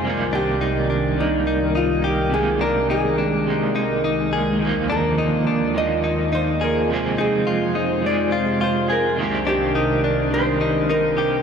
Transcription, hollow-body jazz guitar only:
X:1
M:4/4
L:1/8
Q:1/4=105
K:Cm
V:1 name="Hollow-body jazz guitar"
z G3 E2 F G | A B A4 z2 | z B3 e2 c B | z A3 d2 c B |
z G3 c2 B2 |]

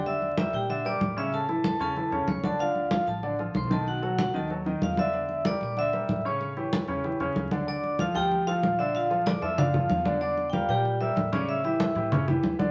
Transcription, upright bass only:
X:1
M:4/4
L:1/8
Q:1/4=189
K:Aphr
V:1 name="Upright bass" clef=bass
E,,3 B,,3 A,,2- | A,,3 E,,2 E,, D,,2- | D,,3 A,,,3 =B,,,2- | =B,,,3 ^D,,3 E,,2- |
E,,3 B,,3 A,,2- | A,,3 E,,2 E,, D,,2- | [K:Dm] D,,3 D,,3 B,,,2- | B,,,3 F,,2 F,, E,,2- |
E,,3 B,,3 A,,2- | A,,3 A,,3 D,,2 |]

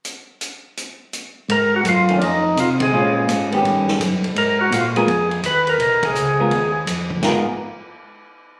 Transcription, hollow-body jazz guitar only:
X:1
M:4/4
L:1/8
Q:"Swing" 1/4=167
K:G#dor
V:1 name="Hollow-body jazz guitar"
z8 | z3 [D,=A,C] z4 | [G,CE]3 [D,B,C=G]3 z2 | z3 [G,B,EA] z4 |
z3 [G,B,EA] z4 | [G,B,EA] z6 z |]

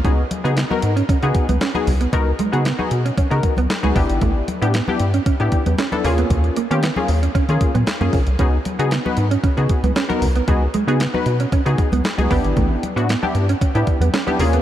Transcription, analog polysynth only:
X:1
M:4/4
L:1/16
Q:1/4=115
K:C#dor
V:1 name="Analog polysynth"
[B,DFG] z2 [B,DFG] z [B,DFA]2 z2 [B,DFG]2 z2 [B,DFG] z2 | [B,DFA] z2 [B,DFG] z [B,DFG]2 z2 [B,DFA]2 z2 [B,DFG] [B,=DE=G]2- | [B,=DE=G]2 z [B,DEG] z [B,DEG]2 z2 [B,DEG]2 z2 [B,DE=A] [^A,C^E^G]2- | [A,C^EG]2 z [A,CE=G] z [A,CE^G]2 z2 [A,CEG]2 z2 [A,CEG] z2 |
[B,DFG] z2 [B,DFG] z [B,DFB]2 z2 [B,DFG]2 z2 [B,DFA] z2 | [B,DFG] z2 [B,DFG] z [B,DFB]2 z2 [B,DFG]2 z2 [B,DFG] [B,=DE=G]2- | [B,=DE=G]2 z [B,DEF] z [B,DEG]2 z2 [B,DEG]2 z2 [B,DEG] [A,C^E^G]2 |]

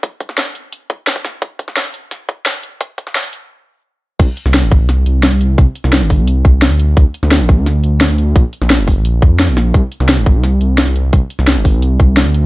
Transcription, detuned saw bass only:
X:1
M:4/4
L:1/16
Q:1/4=173
K:Dphr
V:1 name="Detuned saw bass" clef=bass
z16 | z16 | z16 | C,, z2 C,,2 G,,,2 C,,3 C,,3 C,,3 |
C,, z2 C,,2 G,,,2 C,,3 C,,3 D,,3 | D,, z2 D,,2 A,,,2 D,,3 D,,3 D,,3 | B,,, z2 B,,,2 F,,,2 B,,,3 F,,3 B,,,3 | C,, z2 C,,2 G,,,2 C,,3 C,,3 C,,3 |
C,, z2 C,,2 G,,,2 C,,3 C,,3 D,,3 |]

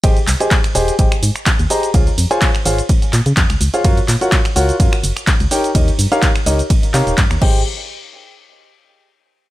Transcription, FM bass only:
X:1
M:4/4
L:1/16
Q:"Swing 16ths" 1/4=126
K:Ab
V:1 name="FM bass" clef=bass
A,,, z C,, z3 E,,, z A,,, z A,, z2 E,, z2 | D,, z F,, z3 A,,, z3 B,, D, F,, D,, D,, z | _G,, z B,, z3 D,, z G,, z _G,,, z2 D,, z2 | E,, z G,, z3 D,, z3 C, E,,, G,, E,, A,,,2 |
z16 |]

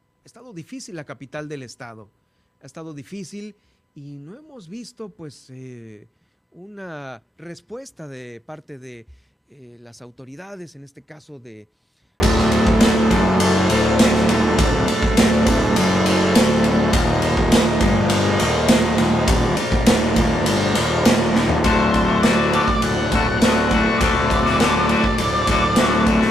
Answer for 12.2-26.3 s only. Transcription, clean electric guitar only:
X:1
M:4/4
L:1/16
Q:1/4=102
K:none
V:1 name="Clean electric guitar" clef=bass
D,,6 ^F,,4 D,,4 _E,,2 | D,,2 z2 D,,2 D,,2 ^F,,4 D,,4 | _E,,6 G,,4 E,,4 E,,2 | _E,,2 z2 E,,2 E,,2 G,,2 E,,2 E,,2 E,,2 |
[D,,A,,D,A,^F]3 [D,A,F] [D,,A,,D,A,F]2 [A,,D,A,F]3 z [A,,D,A,F]2 [D,,A,,D,A,F]2 [A,,D,A,F] [D,A,F] | [D,,A,,D,A,^F]3 [D,A,F] [D,,A,,D,A,F]2 [A,,D,A,F]3 z [A,,D,A,F]2 [D,,A,,D,A,F]2 [A,,D,A,F] [D,A,F] |]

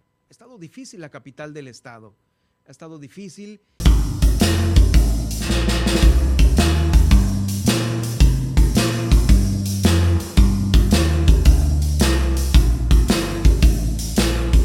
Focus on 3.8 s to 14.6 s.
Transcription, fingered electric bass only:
X:1
M:4/4
L:1/8
Q:"Swing" 1/4=110
K:Gm
V:1 name="Fingered electric bass" clef=bass
G,,,2 F,,,2 A,,,2 B,,,2 | C,,2 E,,2 G,,2 B,,2 | C,2 B,,2 G,,2 F,, z | G,,2 E,,2 D,,2 C,,2 |
B,,,2 G,,,2 A,,,2 B,,,2 |]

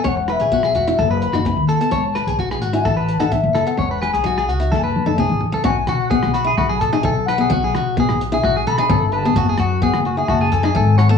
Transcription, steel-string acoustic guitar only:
X:1
M:4/4
L:1/16
Q:1/4=129
K:Bmix
V:1 name="Steel-string acoustic guitar"
C2 z2 B,2 z E2 z2 D C2 z B, | C2 z4 z E2 z2 D C2 z B, | C2 z2 F,2 z E2 z2 D C2 z B, | C2 z2 B,2 z E2 z2 D C2 z B, |
C2 z2 B,2 z E2 z2 D C2 z B, | C2 z2 B,2 z E2 z2 D C2 z B, |]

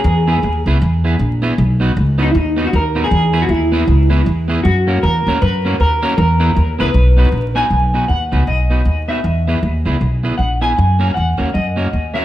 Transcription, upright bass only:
X:1
M:4/4
L:1/8
Q:"Swing" 1/4=156
K:B
V:1 name="Upright bass" clef=bass
E,,2 D,, C,, E,,2 A,,,2 | B,,,2 C,,2 D,,2 D,,2 | E,,2 D,,2 C,,2 E,,2 | F,,2 E,, D,, F,,2 D,,2 |
E,,2 D,, C,, B,,,2 A,,,2 | B,,,2 D,, C,, B,,,2 D,,2 | E,,2 D,, C,, B,,,2 A,,,2 | F,,2 E,, D,, F,,2 D,,2 |]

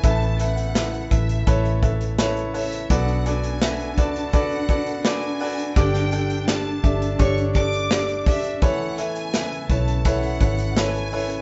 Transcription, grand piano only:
X:1
M:4/4
L:1/8
Q:1/4=84
K:A
V:1 name="Grand piano"
[EABe] [EABe] [EABe] [EABe] [EABc] [EABe] [EABc] [EABc] | [FABd] [FABd] [FABe] [FABd] [FABd] [FABd] [FABd] [FABd] | [D=GAd] [DGAd] [DGAd] [DGAe] [DGAc] [DGAd] [DGAd] [DGAd] | [EABc] [EABe] [EABe] [EABc] [EABc] [EABc] [EABc] [EABc] |]
V:2 name="Grand piano" clef=bass
[A,,E,]3 z4 z | [B,,F,]3 z4 z | [=G,,D,]3 z4 z | [A,,E,]3 z4 z |]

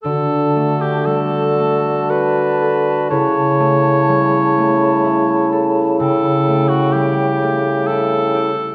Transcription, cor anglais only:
X:1
M:3/4
L:1/16
Q:1/4=63
K:D
V:1 name="Cor anglais"
A3 G A4 B4 | c8- c2 z2 | A3 F G4 A4 |]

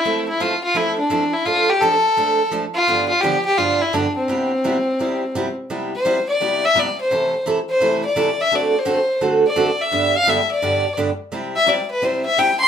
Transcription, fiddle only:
X:1
M:4/4
L:1/8
Q:"Swing" 1/4=170
K:C
V:1 name="Fiddle"
E E F F E D2 E | F G A4 z F- | F F G G F E D C- | C6- C z |
z c2 d2 e d c- | c2 z c2 d2 e | d c3 z d2 e- | e f e d3 z2 |
z e d B c e g c' |]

